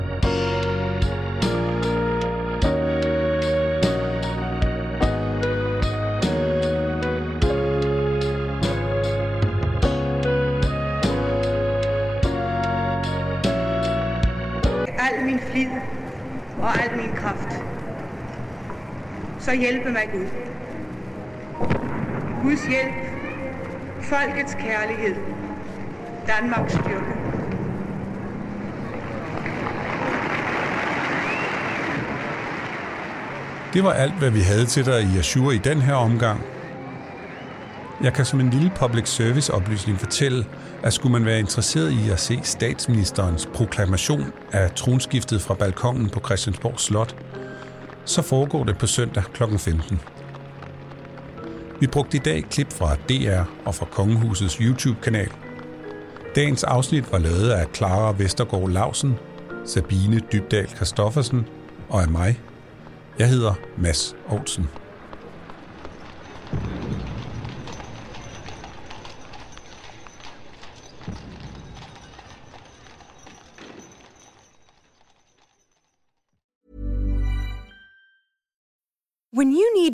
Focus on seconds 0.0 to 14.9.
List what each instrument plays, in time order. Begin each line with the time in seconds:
Already playing: fingered electric bass F1, tonewheel organ C#3 F#3 A#3 C#4 A#4, upright piano A#3 C#4 F4 F#4 D5 D#5
0.22 fingered electric bass F#1, upright piano F#3 A#3 C#4 F4 C#5, tonewheel organ F#3 A#3 C#4 F4 A#4, saxophone section C#4 F4 A#4, kick, crash, tambourine
0.63 ride bell
1.02 saxophone section G#4, kick, ride bell, tambourine
1.41 fingered electric bass A#1, upright piano A#2 A#3 D4 F4 G#4 D5, tonewheel organ F3 G#3 D4 G#4, saxophone section D4 F4 A#4, snare, ride bell, tambourine
1.82 saxophone section D4 F4 A#4, ride bell, tambourine
2.21 ride bell
2.62 fingered electric bass D#2, tonewheel organ D#3 F#3 A#3 C#4 F#4, upright piano D#3 C#4 D#4 F#4 A#4 D#5, saxophone section F#4 A#4 C#5, kick, ride bell, tambourine
3.02 ride bell
3.42 ride bell, tambourine
3.82 fingered electric bass A#1, upright piano C#4 D#4 F#4 A#4 D#5, snare, ride bell, tambourine
4.22 upright piano A#5, ride bell, tambourine
4.42 upright piano F#5
4.62 upright piano D#5, kick, ride bell
5.01 fingered electric bass G#1, upright piano G#2 B3 D#4 F#4 G#4 D#5, tonewheel organ G#3 B3, kick, ride bell, tambourine
5.42 saxophone section B4, ride bell
5.81 saxophone section D#5, kick, ride bell, tambourine
6.21 fingered electric bass D#2, upright piano B3 D#4 F#4 G#4 A#4, saxophone section F#4 C#5, snare, ride bell, tambourine
6.62 ride bell, tambourine
7.01 saxophone section B4, ride bell
7.42 fingered electric bass C#2, upright piano C#3 F4 G#4 C5, tonewheel organ C#3 F3 F4 G#4, saxophone section C#4 F4 G#4, kick, ride bell, tambourine
7.50 upright piano C#5
7.82 ride bell
8.22 ride bell, tambourine
8.61 fingered electric bass G#1, upright piano F4 G#4 B4, saxophone section F4 G#4 C#5, snare, tambourine
8.71 upright piano C#5
9.04 tambourine
9.42 mid tom
9.63 floor tom
9.82 fingered electric bass C#2, upright piano C#3 B3 C#4 F4 G#4 C#5, tonewheel organ B3 C#4, kick, tambourine, splash
10.23 saxophone section B4, ride bell
10.62 saxophone section D#5, kick, ride bell, tambourine
11.02 fingered electric bass G#1, upright piano B3 C#4 F4 G#4 A#4, saxophone section F4 G#4 C#5, snare, ride bell, tambourine
11.10 upright piano B4
11.43 ride bell, tambourine
11.83 ride bell
12.21 fingered electric bass F#1, tonewheel organ C#3 F#3 A#3 C#4 A#4, upright piano A#3 C#4, kick, ride bell, tambourine
12.25 upright piano F4 F#4 C#5, saxophone section A#4 C#5 F5
12.64 ride bell
13.03 saxophone section D#5, ride bell, tambourine
13.43 fingered electric bass A#1, upright piano A#2 A#3 C#4 E4 F#4 C#5, tonewheel organ E3 F#3 C#4 F#4, saxophone section C#5 E5, snare, ride bell, tambourine
13.83 ride bell, tambourine
14.24 kick, ride bell
14.63 fingered electric bass B1, upright piano B2 B3 D4 F#4 G#4 C#5, tonewheel organ G#3 B3 D4 G#4, saxophone section D4 G#4 B4, kick, ride bell, tambourine
14.72 upright piano D5